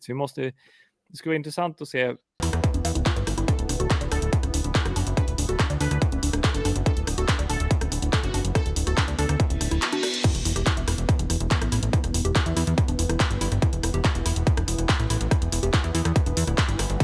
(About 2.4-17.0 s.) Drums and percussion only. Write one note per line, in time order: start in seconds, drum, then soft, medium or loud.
2.43 open hi-hat medium
2.53 cross-stick medium
2.53 closed hi-hat medium
2.64 kick loud
2.64 closed hi-hat medium
2.74 closed hi-hat medium
2.85 cross-stick soft
2.85 open hi-hat loud
2.95 closed hi-hat soft
3.06 kick loud
3.06 clap loud
3.06 closed hi-hat medium
3.16 closed hi-hat medium
3.27 cross-stick medium
3.27 open hi-hat medium
3.38 closed hi-hat medium
3.48 kick loud
3.48 closed hi-hat medium
3.59 closed hi-hat medium
3.69 cross-stick soft
3.69 open hi-hat loud
3.80 closed hi-hat soft
3.90 kick loud
3.90 clap loud
3.90 closed hi-hat medium
4.01 closed hi-hat medium
4.12 cross-stick medium
4.12 open hi-hat medium
4.22 closed hi-hat medium
4.33 kick loud
4.33 closed hi-hat medium
4.43 cross-stick soft
4.43 closed hi-hat medium
4.54 open hi-hat loud
4.64 closed hi-hat soft
4.75 kick loud
4.75 clap loud
4.75 closed hi-hat medium
4.86 cross-stick medium
4.86 closed hi-hat medium
4.96 open hi-hat medium
5.07 closed hi-hat medium
5.17 kick loud
5.17 cross-stick soft
5.17 closed hi-hat medium
5.28 closed hi-hat medium
5.38 open hi-hat loud
5.49 closed hi-hat medium
5.59 kick loud
5.59 cross-stick medium
5.59 clap loud
5.59 closed hi-hat loud
5.70 closed hi-hat medium
5.81 open hi-hat medium
5.91 cross-stick soft
5.91 closed hi-hat medium
6.02 kick loud
6.02 closed hi-hat medium
6.12 closed hi-hat medium
6.23 open hi-hat loud
6.33 cross-stick medium
6.33 closed hi-hat medium
6.44 kick loud
6.44 clap loud
6.44 closed hi-hat medium
6.54 closed hi-hat medium
6.65 cross-stick soft
6.65 open hi-hat medium
6.76 closed hi-hat medium
6.86 kick loud
6.86 closed hi-hat loud
6.97 closed hi-hat medium
7.07 cross-stick medium
7.07 open hi-hat loud
7.18 closed hi-hat medium
7.28 kick loud
7.28 clap loud
7.28 closed hi-hat loud
7.39 cross-stick soft
7.39 closed hi-hat medium
7.50 open hi-hat medium
7.60 closed hi-hat medium
7.71 kick loud
7.71 closed hi-hat loud
7.81 cross-stick medium
7.81 closed hi-hat medium
7.92 open hi-hat loud
8.02 closed hi-hat medium
8.13 kick loud
8.13 cross-stick soft
8.13 clap loud
8.13 closed hi-hat loud
8.24 closed hi-hat medium
8.34 open hi-hat medium
8.45 closed hi-hat medium
8.55 kick loud
8.55 cross-stick medium
8.55 closed hi-hat loud
8.66 closed hi-hat medium
8.76 open hi-hat loud
8.87 cross-stick soft
8.87 closed hi-hat medium
8.97 kick loud
8.97 clap loud
8.97 closed hi-hat loud
9.08 closed hi-hat medium
9.19 open hi-hat medium
9.29 cross-stick medium
9.29 closed hi-hat medium
9.40 kick loud
9.40 closed hi-hat loud
9.50 closed hi-hat medium
9.61 cross-stick soft
9.61 open hi-hat loud
9.71 closed hi-hat medium
9.82 clap loud
9.82 closed hi-hat loud
9.93 closed hi-hat medium
10.03 cross-stick medium
10.03 open hi-hat medium
10.14 closed hi-hat medium
10.24 kick loud
10.24 closed hi-hat loud
10.24 crash loud
10.35 closed hi-hat medium
10.45 open hi-hat loud
10.56 cross-stick soft
10.56 closed hi-hat medium
10.66 kick loud
10.66 clap loud
10.66 closed hi-hat loud
10.77 closed hi-hat medium
10.88 cross-stick medium
10.88 open hi-hat loud
10.98 closed hi-hat medium
11.09 kick loud
11.09 closed hi-hat loud
11.19 closed hi-hat medium
11.30 cross-stick soft
11.30 open hi-hat loud
11.40 closed hi-hat medium
11.51 kick loud
11.51 clap loud
11.51 closed hi-hat loud
11.62 cross-stick medium
11.62 closed hi-hat medium
11.72 open hi-hat loud
11.83 closed hi-hat medium
11.93 kick loud
11.93 closed hi-hat loud
12.04 cross-stick soft
12.04 closed hi-hat medium
12.14 open hi-hat loud
12.25 closed hi-hat medium
12.35 kick loud
12.35 cross-stick medium
12.35 clap loud
12.35 closed hi-hat medium
12.46 closed hi-hat medium
12.57 open hi-hat loud
12.67 closed hi-hat medium
12.78 kick loud
12.78 cross-stick soft
12.78 closed hi-hat medium
12.88 closed hi-hat medium
12.99 open hi-hat loud
13.09 cross-stick medium
13.09 closed hi-hat medium
13.20 kick loud
13.20 clap loud
13.20 closed hi-hat loud
13.31 closed hi-hat medium
13.41 open hi-hat loud
13.52 cross-stick soft
13.52 closed hi-hat medium
13.62 kick loud
13.62 closed hi-hat loud
13.73 closed hi-hat medium
13.83 cross-stick medium
13.83 open hi-hat loud
13.94 closed hi-hat medium
14.05 kick loud
14.05 clap loud
14.05 closed hi-hat medium
14.15 closed hi-hat medium
14.26 cross-stick soft
14.26 open hi-hat loud
14.36 closed hi-hat medium
14.47 kick loud
14.47 closed hi-hat medium
14.57 cross-stick medium
14.57 closed hi-hat medium
14.68 open hi-hat loud
14.78 closed hi-hat medium
14.89 kick loud
14.89 clap loud
14.89 closed hi-hat medium
15.00 cross-stick soft
15.00 closed hi-hat medium
15.10 open hi-hat loud
15.21 closed hi-hat medium
15.31 kick loud
15.31 cross-stick medium
15.31 closed hi-hat loud
15.42 closed hi-hat medium
15.52 open hi-hat loud
15.63 closed hi-hat medium
15.74 kick loud
15.74 cross-stick soft
15.74 clap loud
15.74 closed hi-hat medium
15.84 closed hi-hat soft
15.95 open hi-hat loud
16.05 cross-stick medium
16.05 closed hi-hat medium
16.16 kick loud
16.16 closed hi-hat medium
16.26 closed hi-hat medium
16.37 open hi-hat loud
16.47 cross-stick soft
16.47 closed hi-hat medium
16.58 kick loud
16.58 clap loud
16.58 closed hi-hat loud
16.69 closed hi-hat medium
16.79 cross-stick medium
16.79 open hi-hat loud
16.90 closed hi-hat soft
17.00 kick loud
17.00 closed hi-hat medium
17.00 ride medium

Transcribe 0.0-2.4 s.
Så vi måste, det skulle vara intressant att se